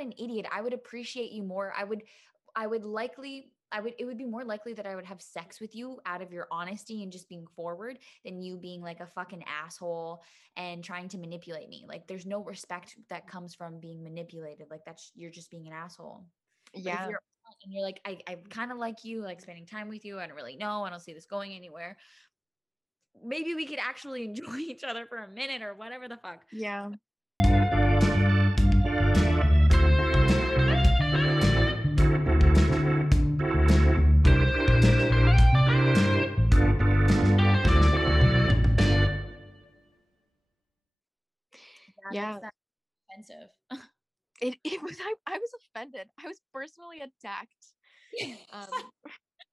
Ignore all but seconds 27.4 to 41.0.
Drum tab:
CC |----------------|----------------|----------------|----------------|
HH |x---x---x---x---|x---x---x---x---|x---x---x---x---|x---x---x---x---|
SD |----o-------o---|----o-------o---|----oo------o---|----oo------o---|
T1 |----------------|----------------|----------------|----------------|
T2 |----------------|----------------|----------------|----------------|
FT |----------------|----------------|----------------|----------------|
BD |o-------oo------|o--o----o-------|o--o----o-------|o--o----o-------|

CC |----------------|x---------------|
HH |x---x-----------|----------------|
SD |----oo--oo------|o---------------|
T1 |-----------o----|----------------|
T2 |------------o---|----------------|
FT |--------------oo|----------------|
BD |o-------o-------|----------------|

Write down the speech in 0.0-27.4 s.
an idiot. I would appreciate you more. I would i would likely i would it would be more likely that i would have sex with you out of your honesty and just being forward than you being like a fucking asshole and trying to manipulate me. Like there's no respect that comes from being manipulated. Like that's you're just being an asshole. Yeah. you're and you're like i, I kind of like you like spending time with you i don't really know i don't see this going anywhere. Maybe we could actually enjoy each other for a minute or whatever the fuck. Yeah.